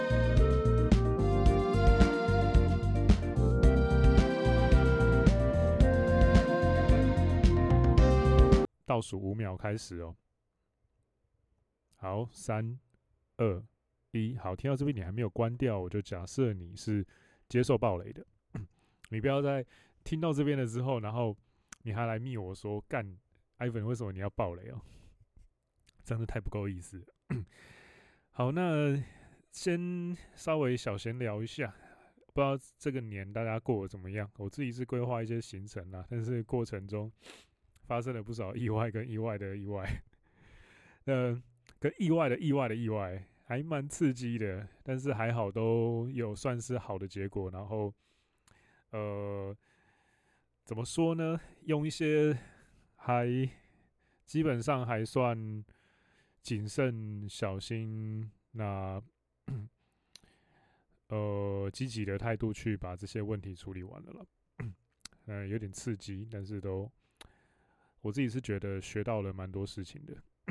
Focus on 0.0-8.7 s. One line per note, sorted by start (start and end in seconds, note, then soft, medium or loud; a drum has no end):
0.00 0.21 D#3 medium
0.00 0.21 G3 medium
0.00 0.21 A#3 medium
0.00 0.21 C4 medium
0.00 0.88 D#4 medium
0.00 0.21 G4 medium
0.00 0.38 C5 loud
0.00 0.88 D#5 medium
0.10 0.37 A#1 medium
0.10 muted clean electric guitar stroke soft
0.10 closed hi-hat medium
0.23 0.36 D#4 soft
0.23 0.36 G4 soft
0.23 0.36 A#4 medium
0.23 0.36 D#5 medium
0.23 closed hi-hat soft
0.37 0.57 C2 medium
0.37 0.53 D#4 medium
0.37 0.52 G4 medium
0.37 0.88 A4 loud
0.37 0.51 A#4 medium
0.37 0.51 D#5 medium
0.37 kick loud
0.37 closed hi-hat medium
0.51 muted clean electric guitar stroke soft
0.51 snare soft
0.51 closed hi-hat soft
0.65 0.84 A#1 medium
0.65 muted clean electric guitar stroke soft
0.65 closed hi-hat medium
0.78 0.90 D#4 soft
0.78 0.90 G4 soft
0.78 0.90 A#4 medium
0.78 0.90 D#5 medium
0.78 closed hi-hat medium
0.92 1.11 A#1 medium
0.92 1.43 G4 medium
0.92 kick loud
0.92 snare loud
0.92 clap medium
1.05 1.18 D#4 medium
1.05 1.18 G4 medium
1.05 1.18 A#4 medium
1.05 1.19 D#5 medium
1.05 closed hi-hat soft
1.18 1.58 G1 medium
1.18 2.11 F3 medium
1.18 2.11 G3 medium
1.18 2.11 A#3 medium
1.18 2.11 D4 medium
1.18 3.32 F4 medium
1.18 2.12 G4 medium
1.18 3.32 F5 loud
1.18 muted clean electric guitar stroke soft
1.18 open hi-hat medium
1.33 muted clean electric guitar stroke soft
1.33 closed hi-hat soft
1.46 1.61 D4 medium
1.46 1.59 F4 medium
1.46 1.76 G4 medium
1.46 1.59 A#4 medium
1.46 1.58 D5 medium
1.46 kick loud
1.46 closed hi-hat medium
1.59 muted clean electric guitar stroke soft
1.59 closed hi-hat soft
1.73 2.03 G1 medium
1.73 2.82 A#4 medium
1.73 muted clean electric guitar stroke soft
1.73 closed hi-hat medium
1.87 1.99 D4 medium
1.87 1.99 F4 medium
1.87 1.99 A#4 medium
1.87 1.99 D5 medium
1.87 kick medium
1.87 closed hi-hat soft
2.00 2.15 D4 medium
2.00 2.14 F4 medium
2.00 2.14 A#4 medium
2.00 2.13 D5 medium
2.00 kick loud
2.00 snare medium
2.00 clap medium
2.13 muted clean electric guitar stroke soft
2.13 closed hi-hat medium
2.28 2.47 G1 medium
2.28 muted clean electric guitar stroke soft
2.28 closed hi-hat medium
2.41 2.54 D4 medium
2.41 2.53 F4 medium
2.41 2.53 A#4 medium
2.41 2.53 D5 medium
2.41 closed hi-hat soft
2.54 2.74 F1 medium
2.54 2.70 D4 medium
2.54 2.68 F4 medium
2.54 2.68 A#4 medium
2.54 2.67 D5 medium
2.54 kick loud
2.54 closed hi-hat medium
2.68 muted clean electric guitar stroke medium
2.68 snare soft
2.68 closed hi-hat soft
2.82 3.09 G1 medium
2.82 muted clean electric guitar stroke soft
2.82 closed hi-hat medium
2.95 3.08 D4 medium
2.95 3.07 F4 soft
2.95 3.07 A#4 medium
2.95 3.07 D5 medium
2.95 closed hi-hat soft
3.09 3.29 F1 medium
3.09 muted clean electric guitar stroke soft
3.09 kick loud
3.09 snare loud
3.09 clap medium
3.22 3.35 D4 medium
3.22 3.35 F4 medium
3.22 3.36 A#4 medium
3.22 3.35 D5 medium
3.22 closed hi-hat soft
3.35 3.56 B1 medium
3.35 3.58 F3 medium
3.35 3.59 G3 medium
3.35 3.59 A#3 medium
3.35 3.59 D4 medium
3.35 3.59 G4 medium
3.35 3.53 A4 medium
3.35 muted clean electric guitar stroke soft
3.35 open hi-hat medium
3.50 4.22 A#4 medium
3.50 muted clean electric guitar stroke soft
3.50 closed hi-hat soft
3.62 3.83 C2 loud
3.62 7.94 C3 medium
3.62 4.55 E3 medium
3.62 5.79 E3 medium
3.62 4.55 G3 medium
3.62 5.79 G3 medium
3.62 4.56 A#3 medium
3.62 7.94 A#3 medium
3.62 4.56 C4 medium
3.62 3.78 C4 medium
3.62 5.79 E4 medium
3.62 3.70 F#4 medium
3.62 3.77 G4 medium
3.62 5.50 G4 medium
3.62 3.76 A#4 medium
3.62 3.75 E5 medium
3.62 5.50 G5 medium
3.62 kick loud
3.62 closed hi-hat medium
3.70 4.59 G4 medium
3.76 muted clean electric guitar stroke medium
3.76 closed hi-hat soft
3.90 4.20 C2 medium
3.90 muted clean electric guitar stroke soft
3.90 closed hi-hat medium
4.04 4.16 C4 medium
4.04 4.16 G4 medium
4.04 4.16 A#4 medium
4.04 4.16 E5 medium
4.04 kick loud
4.04 closed hi-hat soft
4.17 4.32 C4 medium
4.17 4.30 G4 medium
4.17 4.29 A#4 medium
4.17 4.75 C5 medium
4.17 4.29 E5 medium
4.17 kick loud
4.17 snare loud
4.17 clap medium
4.30 muted clean electric guitar stroke soft
4.30 closed hi-hat medium
4.44 4.65 A#1 medium
4.44 muted clean electric guitar stroke medium
4.44 closed hi-hat medium
4.57 4.70 C4 soft
4.57 4.70 G4 medium
4.57 4.70 A#4 medium
4.57 4.69 E5 medium
4.57 closed hi-hat soft
4.71 4.91 C2 loud
4.71 4.87 C4 medium
4.71 4.84 G4 medium
4.71 4.84 A#4 loud
4.71 5.30 A#4 loud
4.71 4.84 E5 loud
4.71 kick loud
4.71 closed hi-hat medium
4.85 muted clean electric guitar stroke soft
4.85 snare soft
4.85 closed hi-hat soft
4.98 5.19 A#1 medium
4.98 muted clean electric guitar stroke soft
4.98 closed hi-hat medium
5.12 5.24 C4 medium
5.12 5.24 G4 medium
5.12 5.24 A#4 medium
5.12 5.24 E5 medium
5.12 closed hi-hat medium
5.26 5.46 A#1 medium
5.26 5.84 D5 loud
5.26 kick loud
5.26 snare loud
5.26 clap medium
5.40 5.52 C4 medium
5.40 5.52 G4 medium
5.40 5.52 A#4 medium
5.40 5.53 E5 medium
5.40 closed hi-hat soft
5.52 5.73 E1 medium
5.52 5.76 E3 medium
5.52 5.76 G3 medium
5.52 5.76 A#3 medium
5.52 5.76 C4 medium
5.52 5.77 G4 medium
5.52 open hi-hat medium
5.66 muted clean electric guitar stroke medium
5.66 closed hi-hat soft
5.79 6.00 F1 loud
5.79 6.72 D#3 medium
5.79 7.96 D#3 medium
5.79 6.73 F3 medium
5.79 7.96 F3 medium
5.79 6.73 A#3 medium
5.79 5.95 C4 medium
5.79 6.73 C4 medium
5.79 7.96 D#4 medium
5.79 5.93 F4 medium
5.79 7.67 F4 medium
5.79 6.73 F4 medium
5.79 5.93 A#4 medium
5.79 5.92 D#5 medium
5.79 7.67 F5 medium
5.79 kick loud
5.79 closed hi-hat medium
5.83 7.17 C5 loud
5.94 muted clean electric guitar stroke soft
5.94 closed hi-hat soft
6.07 6.37 F1 medium
6.07 muted clean electric guitar stroke soft
6.07 closed hi-hat medium
6.21 6.34 C4 soft
6.21 6.34 F4 medium
6.21 6.33 A#4 medium
6.21 6.33 D#5 medium
6.21 kick medium
6.21 closed hi-hat soft
6.35 6.50 C4 medium
6.35 6.48 F4 medium
6.35 6.48 A#4 medium
6.35 6.48 D#5 medium
6.35 kick loud
6.35 snare loud
6.35 clap medium
6.48 muted clean electric guitar stroke soft
6.48 closed hi-hat medium
6.62 6.82 F1 medium
6.62 muted clean electric guitar stroke soft
6.62 closed hi-hat medium
6.75 6.89 C4 medium
6.75 6.88 F4 medium
6.75 6.88 A#4 medium
6.75 6.88 D#5 medium
6.75 closed hi-hat soft
6.89 7.09 G1 medium
6.89 7.10 C4 medium
6.89 7.03 F4 medium
6.89 7.03 A#4 medium
6.89 7.02 D#5 medium
6.89 kick loud
6.89 closed hi-hat medium
7.02 muted clean electric guitar stroke medium
7.02 closed hi-hat soft
7.17 7.36 F1 medium
7.17 muted clean electric guitar stroke soft
7.17 closed hi-hat medium
7.29 7.42 C4 medium
7.29 7.42 F4 soft
7.29 7.42 A#4 medium
7.29 7.42 D#5 medium
7.29 closed hi-hat soft
7.44 7.63 F1 loud
7.44 8.02 F4 medium
7.44 kick loud
7.44 snare medium
7.57 7.69 C4 medium
7.57 7.70 F4 medium
7.57 7.70 A#4 medium
7.57 7.70 D#5 medium
7.57 high tom medium
7.69 7.90 B1 medium
7.69 7.93 D#3 medium
7.69 7.93 F3 medium
7.69 7.94 A#3 medium
7.69 7.94 C4 medium
7.69 7.94 F4 loud
7.69 mid tom medium
7.84 muted clean electric guitar stroke soft
7.84 floor tom medium
7.97 8.17 C2 loud
7.97 8.65 C3 medium
7.97 8.32 D#3 medium
7.97 8.65 D#3 medium
7.97 8.32 G3 medium
7.97 8.65 G3 medium
7.97 8.33 A#3 medium
7.97 8.65 A#3 medium
7.97 8.65 C4 loud
7.97 8.33 C4 medium
7.97 8.49 C4 medium
7.97 8.13 D#4 medium
7.97 8.11 G4 medium
7.97 8.33 G4 medium
7.97 8.65 G4 medium
7.97 8.11 A#4 loud
7.97 8.49 C5 loud
7.97 8.10 D#5 loud
7.97 kick loud
7.97 crash loud
8.11 closed hi-hat medium
8.25 8.44 C2 medium
8.25 muted clean electric guitar stroke soft
8.25 closed hi-hat medium
8.38 8.50 D#3 medium
8.38 8.50 G3 medium
8.38 8.50 A#3 medium
8.38 8.50 C4 medium
8.38 8.50 D#4 medium
8.38 8.50 G4 medium
8.38 8.51 G4 medium
8.38 8.50 A#4 medium
8.38 8.50 D#5 medium
8.38 kick loud
8.38 closed hi-hat soft
8.51 8.65 D#3 medium
8.51 8.65 G3 medium
8.51 8.65 A#3 medium
8.51 8.65 C4 medium
8.51 8.65 D4 medium
8.51 8.65 D#4 medium
8.51 8.65 G4 medium
8.51 8.64 A#4 loud
8.51 8.64 D#5 medium
8.51 kick loud
8.51 snare loud
8.51 clap medium